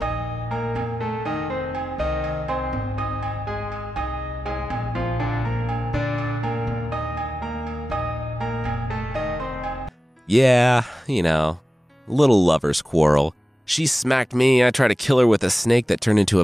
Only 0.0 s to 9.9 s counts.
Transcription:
0.01 0.71 A#1 medium
0.01 0.42 D#4 medium
0.01 0.42 D#5 medium
0.01 0.42 D#6 medium
0.01 low agogo loud
0.51 0.91 A#3 medium
0.51 0.91 A#4 medium
0.51 0.92 A#5 medium
0.51 low agogo medium
0.75 1.93 F1 medium
0.75 low timbale medium
0.75 low agogo loud
1.00 1.21 A3 medium
1.00 1.21 A4 medium
1.00 1.21 A5 medium
1.25 1.45 D#3 medium
1.25 1.46 D#4 medium
1.25 1.46 D#5 medium
1.25 low agogo medium
1.50 1.90 C4 medium
1.50 1.90 C5 medium
1.50 1.91 C6 medium
1.75 low agogo loud
1.98 2.69 C2 medium
1.98 2.40 D#3 loud
1.98 2.40 D#4 medium
1.98 2.40 D#5 medium
2.24 low agogo medium
2.48 2.89 C4 medium
2.48 2.89 C5 medium
2.48 2.90 C6 medium
2.48 low agogo loud
2.73 3.90 G#1 loud
2.73 low timbale medium
2.98 3.38 D#4 medium
2.98 3.39 D#5 medium
2.98 3.39 D#6 medium
2.98 low agogo medium
3.23 low agogo loud
3.47 3.88 G#3 medium
3.47 3.88 G#4 medium
3.47 3.88 G#5 medium
3.72 low agogo medium
3.96 4.67 C2 loud
3.96 4.37 D#4 medium
3.96 4.37 D#5 medium
3.96 4.37 D#6 medium
3.96 low agogo loud
4.45 4.86 G#3 medium
4.45 4.86 G#4 medium
4.45 4.86 G#5 medium
4.45 high timbale medium
4.45 low agogo medium
4.70 5.87 A#1 medium
4.70 low timbale medium
4.70 low agogo loud
4.95 5.15 F3 medium
4.95 5.15 F4 medium
4.95 5.16 F5 medium
4.95 low timbale medium
5.19 5.40 D3 medium
5.19 5.40 D4 medium
5.19 5.40 D5 medium
5.19 low agogo medium
5.44 5.85 A#3 medium
5.44 5.85 A#4 medium
5.44 5.85 A#5 medium
5.69 low agogo loud
5.93 6.64 A#2 medium
5.93 6.34 D3 medium
5.93 6.34 D4 medium
5.93 6.35 D5 loud
6.18 low agogo medium
6.43 6.84 A#3 medium
6.43 6.84 A#4 medium
6.43 6.84 A#5 medium
6.43 low agogo loud
6.67 7.84 D#2 loud
6.67 low timbale medium
6.92 7.33 D#4 medium
6.92 7.33 D#5 medium
6.92 7.33 D#6 medium
6.92 low agogo medium
7.17 low agogo loud
7.42 7.82 A#3 medium
7.42 7.82 A#4 medium
7.42 7.83 A#5 medium
7.67 low agogo medium
7.90 8.60 A#1 loud
7.90 8.31 D#4 medium
7.90 8.32 D#5 medium
7.90 8.32 D#6 medium
7.90 low agogo loud
8.40 8.81 A#3 medium
8.40 8.81 A#4 medium
8.40 8.81 A#5 medium
8.40 low agogo medium
8.64 9.81 F1 medium
8.64 low timbale medium
8.64 low agogo loud
8.90 9.10 A3 medium
8.90 9.10 A4 medium
8.90 9.10 A5 medium
9.14 9.35 D#3 medium
9.14 9.35 D#4 medium
9.14 9.35 D#5 medium
9.14 low agogo medium
9.39 9.80 C4 medium
9.39 9.80 C5 medium
9.39 9.80 C6 medium
9.64 low agogo loud

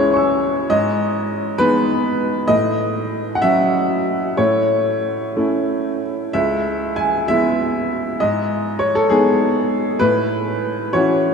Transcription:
0.00 0.73 C#2 medium
0.00 0.67 G#3 soft
0.00 0.67 C#4 soft
0.00 0.67 E4 medium
0.00 0.73 B4 medium
0.00 0.70 C#5 medium
0.10 0.66 G#5 soft
0.10 0.68 C#6 soft
0.16 0.70 E6 soft
0.70 1.57 G#2 medium
0.70 1.59 D#5 medium
1.58 2.45 G#3 medium
1.58 2.46 B3 medium
1.58 2.46 D#4 medium
1.58 2.49 B4 loud
2.48 3.39 A2 medium
2.48 3.34 D#5 loud
3.35 3.42 F#5 medium
3.42 4.34 F#3 soft
3.42 4.34 C#4 soft
3.42 4.34 F#4 medium
3.42 4.37 E5 medium
4.37 5.33 A2 medium
4.37 6.02 C#5 medium
5.36 6.30 A3 soft
5.36 6.31 C#4 soft
5.36 6.31 E4 soft
6.33 7.25 C#2 medium
6.33 6.97 E5 medium
6.96 7.28 G#5 medium
7.28 8.16 G#3 soft
7.28 8.16 B3 soft
7.28 8.16 E4 soft
7.28 8.19 E5 medium
8.20 9.08 G#2 medium
8.20 8.80 D#5 medium
8.79 8.94 C#5 medium
8.95 9.10 A4 medium
9.10 9.96 G#3 soft
9.10 9.97 B3 soft
9.10 9.97 D#4 medium
9.10 10.00 G#4 medium
9.99 10.91 A2 medium
9.99 10.93 B4 medium
10.93 11.34 E3 soft
10.93 11.34 C#4 soft
10.93 11.34 F#4 medium
10.93 11.34 C#5 medium

